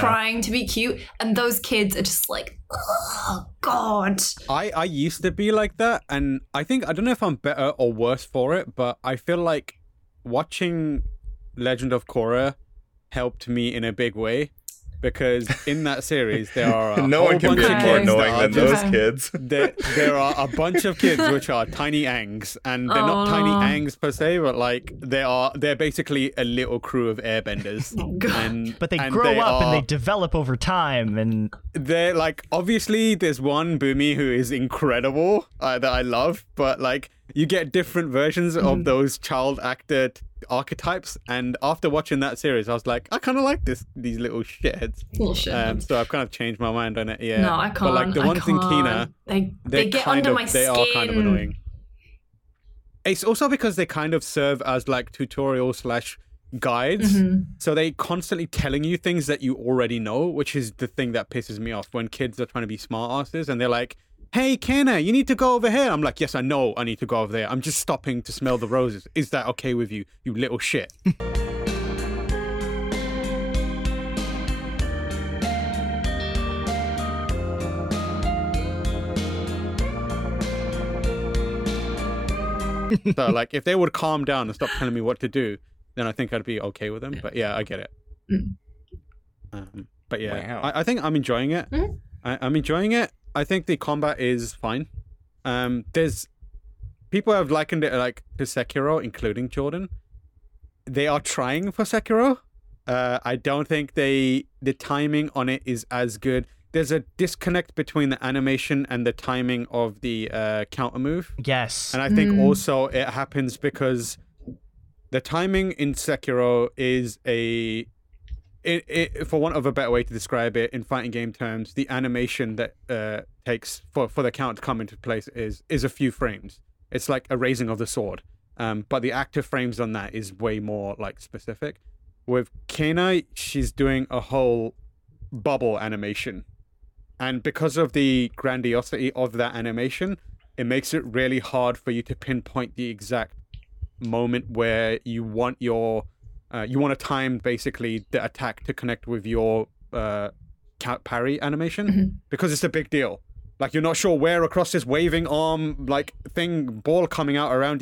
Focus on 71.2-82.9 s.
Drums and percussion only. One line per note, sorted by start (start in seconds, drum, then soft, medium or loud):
71.35 kick medium
71.35 closed hi-hat medium
71.67 snare loud
71.67 closed hi-hat medium
71.98 closed hi-hat medium
72.29 kick loud
72.29 closed hi-hat medium
72.61 closed hi-hat soft
72.92 snare loud
72.92 closed hi-hat medium
73.24 closed hi-hat soft
73.55 kick medium
73.55 closed hi-hat medium
73.85 kick medium
73.85 closed hi-hat soft
74.17 snare loud
74.17 closed hi-hat medium
74.48 kick medium
74.48 closed hi-hat medium
74.79 kick loud
74.79 closed hi-hat medium
75.11 closed hi-hat soft
75.42 snare loud
75.42 closed hi-hat medium
75.74 closed hi-hat soft
76.04 kick medium
76.04 closed hi-hat medium
76.35 kick medium
76.35 closed hi-hat medium
76.67 snare loud
76.67 closed hi-hat medium
76.98 closed hi-hat soft
77.29 kick loud
77.29 closed hi-hat medium
77.60 closed hi-hat soft
77.91 snare loud
77.91 closed hi-hat medium
78.23 kick medium
78.23 closed hi-hat soft
78.54 kick medium
78.54 closed hi-hat medium
78.85 kick medium
78.85 closed hi-hat medium
79.16 snare loud
79.16 closed hi-hat medium
79.47 closed hi-hat medium
79.78 kick loud
79.78 closed hi-hat medium
80.10 closed hi-hat soft
80.41 snare loud
80.41 closed hi-hat medium
80.73 closed hi-hat soft
81.04 kick medium
81.04 closed hi-hat medium
81.35 kick medium
81.35 closed hi-hat medium
81.66 snare loud
81.66 closed hi-hat medium
81.97 closed hi-hat soft
82.28 kick loud
82.28 closed hi-hat medium
82.60 closed hi-hat soft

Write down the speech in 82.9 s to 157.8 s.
so, like, if they would calm down and stop telling me what to do, then I think I'd be okay with them. But yeah, I get it. Mm. Um, but yeah, Wow. I, I think I'm enjoying it. Mhm. I, I'm enjoying it. I think the combat is fine. Um, there's people have likened it like to Sekiro, including Jordan. They are trying for Sekiro. Uh, I don't think they the timing on it is as good. There's a disconnect between the animation and the timing of the uh, counter move. yes, And I think also it happens because the timing in Sekiro is a, it, it, for want of a better way to describe it in fighting game terms, the animation that uh, takes for, for the count to come into place is is a few frames. It's like a raising of the sword. Um, but the active frames on that is way more like specific. With Kena, she's doing a whole bubble animation. And because of the grandiosity of that animation, it makes it really hard for you to pinpoint the exact moment where you want your uh, you want to time basically the attack to connect with your uh, parry animation because it's a big deal. Like you're not sure where across this waving arm like thing ball coming out around